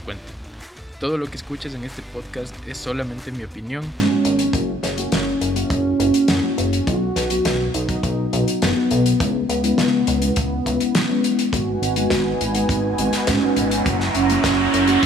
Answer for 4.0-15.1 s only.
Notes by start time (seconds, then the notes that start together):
Already playing: C#4
4.10 G#3 B3 D#4 F#4
4.25 G#1, closed hi-hat
4.39 closed hi-hat
4.53 F#1 A#3 C#4 E4 F#4, kick, closed hi-hat
4.83 F#1 C#4, snare, closed hi-hat
4.98 A#3 C#4 E4 F#4, closed hi-hat
5.12 F#1, snare, closed hi-hat
5.41 F#1, closed hi-hat
5.56 A#3 C#4 E4 F#4, closed hi-hat
5.70 F#1, kick, closed hi-hat
6.00 F#1 A#3 C#4 E4 F#4, closed hi-hat
6.14 closed hi-hat
6.28 F#2, snare, closed hi-hat
6.43 A#3 C#4 E4 F#4
6.58 F#1, closed hi-hat
6.73 closed hi-hat
6.87 B1 F#3 B3 D#4 F#4, kick, closed hi-hat
7.16 B1, snare, closed hi-hat
7.30 F#3 B3 D#4 F#4, closed hi-hat
7.45 B1, snare, closed hi-hat
7.74 B1 D#4, closed hi-hat
7.89 F#3 B3 D#4 F#4, kick, closed hi-hat
8.03 B1, kick, closed hi-hat
8.33 B1 F#3 B3 D#4 F#4, closed hi-hat
8.48 closed hi-hat
8.62 F#1 B3, snare, closed hi-hat
8.77 F#3 B3 D#4 F#4
8.91 B1, closed hi-hat
9.06 closed hi-hat
9.20 C#2 G#3 B3 C#4 E4, kick, closed hi-hat
9.49 C#2 B3, closed hi-hat
9.64 G#3 B3 C#4 E4, closed hi-hat
9.78 C#2, snare, closed hi-hat
10.07 C#2, closed hi-hat
10.22 G#3 B3 C#4 E4, closed hi-hat
10.36 C#2, kick, closed hi-hat
10.66 C#2 G#3 B3 C#4 E4, kick, closed hi-hat
10.80 closed hi-hat
10.95 snare, closed hi-hat
11.09 G#3 B3 C#4 E4
11.24 closed hi-hat
11.39 closed hi-hat
11.53 G#1 G#3 B3 D#4 F#4 B4 F#5 G#5, kick, closed hi-hat, riser
11.82 G#1, closed hi-hat
11.96 G#3 B3 D#4 F#4, closed hi-hat
12.10 G#1, kick, snare, closed hi-hat
12.40 G#1 D#4, closed hi-hat
12.55 G#3 B3 D#4 F#4, closed hi-hat
12.69 G#1, kick, closed hi-hat
12.98 G#1 G#3 B3 D#4 F#4, closed hi-hat
13.13 snare, closed hi-hat
13.27 G#2 C#4, kick, snare, closed hi-hat
13.42 G#3 B3 D#4 F#4
13.56 G#1, closed hi-hat
13.71 closed hi-hat
13.86 F#1 A#3 C#4 E4 F#4 C#5 A#5, kick, closed hi-hat
14.00 snare
14.15 F#1 C#4, closed hi-hat
14.30 A#3 C#4 E4 F#4, closed hi-hat
14.44 F#1, kick, snare, closed hi-hat
14.74 F#1, closed hi-hat
14.88 A#3 C#4 E4 F#4, closed hi-hat